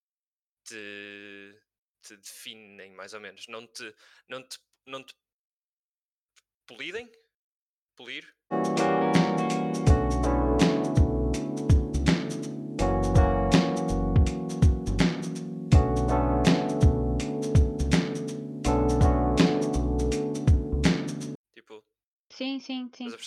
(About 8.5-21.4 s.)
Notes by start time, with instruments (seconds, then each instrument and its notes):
Already playing: tine electric piano E3 G3 A#3 C#4 F#4
8.64 shaker
8.77 tine electric piano E3 G3 A#3 C#4 F#4, clean electric guitar A#3 G4, closed hi-hat, shaker
9.01 clean electric guitar C#4 A#4
9.14 finger snap, snare, shaker
9.38 clean electric guitar A#3 F#4, shaker
9.50 closed hi-hat, shaker
9.74 shaker
9.87 fingered electric bass B1, tine electric piano D3 A3 B3 C#4 F#4, kick, closed hi-hat, shaker
10.11 shaker
10.23 tine electric piano D3 A3 B3 C#4 E4, shaker
10.59 finger snap, snare, closed hi-hat, shaker
10.84 shaker
10.95 fingered electric bass B1, kick, shaker
11.34 closed hi-hat, shaker
11.57 shaker
11.70 kick, shaker
11.94 fingered electric bass C#2, shaker
12.06 finger snap, snare, closed hi-hat, shaker
12.30 shaker
12.43 shaker
12.79 fingered electric bass F#1, tine electric piano E3 F#3 A#3 C#4 F#4, closed hi-hat, shaker
13.03 shaker
13.15 tine electric piano E3 F#3 A#3 C#4 F#4, kick, shaker
13.52 finger snap, snare, closed hi-hat, shaker
13.76 shaker
13.88 fingered electric bass F#1, shaker
14.16 kick
14.26 closed hi-hat, shaker
14.49 shaker
14.62 kick, shaker
14.86 fingered electric bass G1, shaker
14.99 finger snap, snare, closed hi-hat, shaker
15.23 shaker
15.35 shaker
15.72 fingered electric bass B1, tine electric piano D3 A3 B3 C#4 F#4, kick, closed hi-hat, shaker
15.96 shaker
16.08 tine electric piano D3 A3 B3 C#4 A4, shaker
16.45 finger snap, snare, closed hi-hat, shaker
16.69 shaker
16.81 fingered electric bass B1, kick, shaker
17.20 closed hi-hat, shaker
17.42 shaker
17.55 kick, shaker
17.79 fingered electric bass C#2, shaker
17.92 finger snap, snare, closed hi-hat, shaker
18.15 shaker
18.28 shaker
18.65 fingered electric bass B1, tine electric piano D3 A3 B3 C#4 A4, closed hi-hat, shaker
18.89 shaker
19.01 tine electric piano D3 A3 B3 C#4 F#4, kick, shaker
19.38 finger snap, snare, closed hi-hat, shaker
19.62 shaker
19.73 fingered electric bass B1, shaker
19.99 shaker
20.12 closed hi-hat, shaker
20.35 shaker
20.47 kick, shaker
20.72 fingered electric bass C#2
20.84 finger snap, snare, closed hi-hat, shaker
21.08 shaker
21.21 shaker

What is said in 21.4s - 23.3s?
Tipo, Sim, sim, sim.